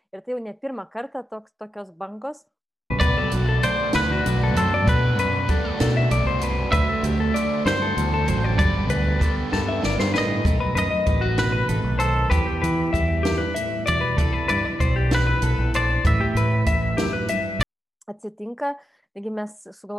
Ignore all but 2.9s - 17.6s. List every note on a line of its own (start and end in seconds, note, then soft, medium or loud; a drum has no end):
2.90 3.63 F#3 medium
2.90 3.01 G3 medium
2.99 3.14 B1 loud
2.99 4.85 B2 medium
2.99 3.62 B2 medium
2.99 4.86 F#3 medium
2.99 3.32 B3 medium
2.99 3.31 D4 medium
2.99 3.31 F#4 medium
2.99 3.16 B4 medium
2.99 3.63 D5 loud
2.99 3.29 D5 medium
2.99 kick medium
2.99 closed hi-hat medium
3.17 3.33 A4 medium
3.30 3.59 B1 medium
3.30 3.61 B3 medium
3.30 3.62 D4 medium
3.30 3.63 F#4 medium
3.30 3.48 F#4 medium
3.30 3.64 D5 medium
3.30 closed hi-hat soft
3.49 3.64 A4 medium
3.61 5.49 D3 medium
3.61 4.26 A3 medium
3.61 3.94 B3 medium
3.61 3.94 D4 medium
3.61 3.92 F#4 medium
3.61 3.92 C5 medium
3.61 3.94 D5 medium
3.61 3.93 D5 medium
3.61 closed hi-hat medium
3.93 4.20 D2 medium
3.93 4.23 B3 medium
3.93 4.56 D4 medium
3.93 4.25 D4 medium
3.93 4.25 F#4 medium
3.93 4.10 B4 medium
3.93 4.59 B4 medium
3.93 4.27 D5 medium
3.93 snare loud
3.93 closed hi-hat medium
4.12 4.42 F#4 medium
4.24 4.57 B1 medium
4.24 4.83 F#2 medium
4.24 4.91 A3 soft
4.24 4.56 B3 medium
4.24 4.56 D4 medium
4.24 4.54 F#4 medium
4.24 4.54 D5 medium
4.24 closed hi-hat medium
4.43 4.59 A4 medium
4.54 4.88 F#2 medium
4.54 4.85 B3 medium
4.54 4.86 D4 medium
4.54 5.81 D4 medium
4.54 4.86 F#4 medium
4.54 4.86 A4 medium
4.54 4.88 D5 medium
4.54 closed hi-hat medium
4.59 4.73 C5 medium
4.74 4.89 D5 medium
4.85 5.48 B2 medium
4.85 5.49 B2 medium
4.85 5.18 B2 medium
4.85 5.49 F#3 medium
4.85 5.17 B3 medium
4.85 5.17 D4 medium
4.85 5.15 F#4 medium
4.85 5.77 B4 medium
4.85 5.18 B4 medium
4.85 5.15 D5 loud
4.85 kick loud
4.85 closed hi-hat medium
5.15 5.44 F#2 medium
5.15 5.45 B3 medium
5.15 5.48 D4 medium
5.15 5.48 F#4 medium
5.15 5.49 D5 medium
5.15 closed hi-hat medium
5.19 5.50 B4 medium
5.47 7.34 D3 medium
5.47 5.65 G3 medium
5.47 5.79 B3 medium
5.47 5.79 D4 medium
5.47 5.77 F#4 medium
5.47 5.79 A4 medium
5.47 5.77 D5 medium
5.47 kick medium
5.47 closed hi-hat soft
5.65 6.10 A3 medium
5.78 6.07 B2 medium
5.78 6.08 B3 medium
5.78 6.09 D4 medium
5.78 6.43 D4 medium
5.78 6.10 F#4 medium
5.78 5.96 A4 medium
5.78 6.11 D5 medium
5.78 snare loud
5.78 closed hi-hat medium
5.97 6.11 E5 medium
6.09 6.24 B1 medium
6.09 6.69 F#2 medium
6.09 8.58 A3 medium
6.09 6.40 B3 medium
6.09 6.41 D4 medium
6.09 6.38 F#4 medium
6.09 6.27 D5 medium
6.09 6.38 D5 medium
6.09 closed hi-hat medium
6.25 6.65 C2 medium
6.25 6.43 C5 medium
6.39 6.71 B3 medium
6.39 6.72 D4 medium
6.39 6.70 F#4 medium
6.39 6.73 D5 medium
6.39 closed hi-hat medium
6.43 8.00 D4 medium
6.43 6.72 B4 medium
6.70 7.65 D2 medium
6.70 6.86 D2 medium
6.70 7.34 D3 medium
6.70 7.34 F#3 medium
6.70 7.04 A3 medium
6.70 7.03 D4 medium
6.70 7.02 F#4 medium
6.70 6.89 B4 medium
6.70 7.00 C5 medium
6.70 7.67 E5 loud
6.70 kick loud
6.70 closed hi-hat medium
6.89 7.05 A4 medium
7.01 7.30 D2 medium
7.01 7.32 A3 medium
7.01 7.33 D4 medium
7.01 7.34 F#4 medium
7.01 7.20 G4 medium
7.01 7.34 C5 medium
7.01 closed hi-hat medium
7.20 7.35 A4 medium
7.32 8.57 D3 medium
7.32 7.67 A3 medium
7.32 7.65 D4 medium
7.32 7.64 F#4 medium
7.32 7.63 C5 medium
7.32 7.66 D5 medium
7.32 closed hi-hat medium
7.65 7.97 D2 medium
7.65 7.92 G2 medium
7.65 7.95 A3 medium
7.65 7.94 D4 medium
7.65 7.96 F#4 medium
7.65 7.96 C5 medium
7.65 7.82 C5 medium
7.65 8.58 C5 medium
7.65 snare loud
7.65 closed hi-hat medium
7.82 8.13 A4 medium
7.95 8.31 D2 medium
7.95 8.27 E2 medium
7.95 8.28 A3 medium
7.95 8.26 D4 medium
7.95 8.25 F#4 medium
7.95 8.24 C5 medium
7.95 closed hi-hat medium
8.14 8.28 A4 medium
8.26 8.59 F#2 medium
8.26 8.57 A3 medium
8.26 8.57 D4 medium
8.26 8.56 F#4 medium
8.26 8.56 C5 medium
8.26 8.44 C5 medium
8.26 closed hi-hat medium
8.30 8.59 A1 medium
8.44 8.59 D5 medium
8.56 8.92 G1 medium
8.56 9.81 G2 medium
8.56 9.18 D3 medium
8.56 9.20 G3 medium
8.56 9.18 B3 medium
8.56 9.19 B3 medium
8.56 8.89 D4 medium
8.56 10.42 D4 medium
8.56 8.88 G4 medium
8.56 8.89 B4 medium
8.56 8.87 B4 medium
8.56 9.79 D5 medium
8.56 kick loud
8.56 closed hi-hat medium
8.88 9.17 D2 medium
8.88 9.19 D4 medium
8.88 9.20 G4 medium
8.88 9.21 B4 medium
8.88 9.22 B4 medium
8.88 closed hi-hat soft
9.19 10.45 D3 medium
9.19 9.79 B3 medium
9.19 10.41 B3 medium
9.19 9.52 D4 medium
9.19 9.50 G4 medium
9.19 9.52 A4 medium
9.19 9.49 B4 medium
9.19 kick medium
9.19 closed hi-hat medium
9.50 9.79 G2 medium
9.50 9.80 D4 medium
9.50 9.81 G4 medium
9.50 9.68 A4 medium
9.50 9.82 B4 medium
9.50 snare medium
9.68 9.84 E5 medium
9.80 10.14 G2 medium
9.80 10.42 B3 medium
9.80 10.14 D4 medium
9.80 10.12 G4 medium
9.80 10.11 B4 medium
9.80 snare medium
9.85 9.97 G1 medium
9.85 9.99 D5 medium
9.99 10.38 G2 medium
9.99 10.13 C5 medium
9.99 snare medium
10.12 10.44 A2 medium
10.12 10.44 D4 medium
10.12 10.43 G4 medium
10.12 10.42 B4 medium
10.12 10.45 B4 medium
10.12 snare medium
10.18 10.77 D#5 medium
10.44 10.58 B1 medium
10.44 10.76 B2 medium
10.44 10.75 D#3 soft
10.44 11.07 A3 soft
10.44 12.29 C4 medium
10.44 12.29 D#4 medium
10.44 10.60 A4 medium
10.44 kick loud
10.44 closed hi-hat medium
10.60 10.74 B4 medium
10.75 10.89 F#2 medium
10.75 11.99 D#3 medium
10.75 10.90 B4 medium
10.75 11.38 D#5 medium
10.75 closed hi-hat medium
10.91 11.06 D#5 medium
11.06 11.60 A1 medium
11.06 11.22 G3 medium
11.06 11.23 B4 medium
11.06 kick medium
11.06 closed hi-hat soft
11.21 12.31 A3 soft
11.21 11.53 F#4 medium
11.38 11.69 B2 medium
11.38 11.97 B4 medium
11.38 snare medium
11.38 closed hi-hat medium
11.52 11.68 B4 medium
11.68 11.82 A1 medium
11.68 12.01 C3 medium
11.68 11.98 A4 medium
11.68 closed hi-hat medium
11.84 12.24 B1 medium
11.99 12.32 D#3 medium
11.99 12.30 A4 medium
11.99 12.29 C5 medium
11.99 closed hi-hat medium
12.30 14.14 E2 medium
12.30 12.45 E2 medium
12.30 13.52 G4 medium
12.30 12.46 B4 medium
12.30 kick medium
12.30 closed hi-hat medium
12.47 12.63 G4 medium
12.62 12.89 E3 medium
12.62 14.18 E3 medium
12.62 12.92 B4 medium
12.62 closed hi-hat medium
12.93 13.20 E2 medium
12.93 14.18 G3 medium
12.93 13.24 E5 medium
12.93 kick medium
12.93 closed hi-hat medium
13.23 13.55 G2 medium
13.23 13.40 G4 medium
13.23 snare loud
13.23 closed hi-hat medium
13.38 13.55 B4 medium
13.55 13.87 A2 medium
13.55 13.85 E5 medium
13.55 closed hi-hat medium
13.86 14.01 E2 medium
13.86 14.17 B2 medium
13.86 14.00 D5 medium
13.86 14.49 D5 medium
13.86 closed hi-hat medium
14.01 14.17 B4 medium
14.17 14.32 C2 medium
14.17 14.49 C3 medium
14.17 14.49 E3 medium
14.17 14.80 B3 medium
14.17 15.74 D4 medium
14.17 16.02 E4 medium
14.17 14.33 A4 medium
14.17 kick loud
14.17 closed hi-hat medium
14.33 14.47 B4 medium
14.48 14.63 G2 medium
14.48 15.12 E3 medium
14.48 14.65 B4 medium
14.48 15.14 D5 medium
14.48 closed hi-hat soft
14.65 14.80 D5 medium
14.80 15.33 B1 medium
14.80 15.43 B3 medium
14.80 14.96 C5 medium
14.80 kick medium
14.80 closed hi-hat medium
14.96 15.27 G4 medium
15.11 16.01 E3 medium
15.11 15.71 B4 medium
15.11 snare loud
15.11 closed hi-hat medium
15.27 15.43 B4 medium
15.42 15.56 B1 medium
15.42 16.09 B3 soft
15.42 15.74 A4 medium
15.42 closed hi-hat medium
15.58 15.97 A#1 medium
15.74 16.02 D4 medium
15.74 16.05 C5 medium
15.74 16.06 D5 medium
15.74 closed hi-hat medium
16.05 16.18 A1 medium
16.05 17.29 A2 medium
16.05 16.20 B4 medium
16.05 17.26 E5 loud
16.05 kick loud
16.05 closed hi-hat medium
16.21 16.36 G4 medium
16.35 16.61 A2 medium
16.35 17.63 E3 medium
16.35 16.67 B4 medium
16.35 closed hi-hat soft
16.66 16.93 A1 medium
16.66 16.98 E5 medium
16.66 kick medium
16.66 closed hi-hat medium
16.97 17.29 F#2 medium
16.97 17.13 G4 medium
16.97 snare loud
16.97 closed hi-hat medium
17.13 17.29 B4 medium
17.28 17.61 G2 medium
17.28 17.61 E5 medium
17.28 closed hi-hat medium
17.59 17.63 A#1 medium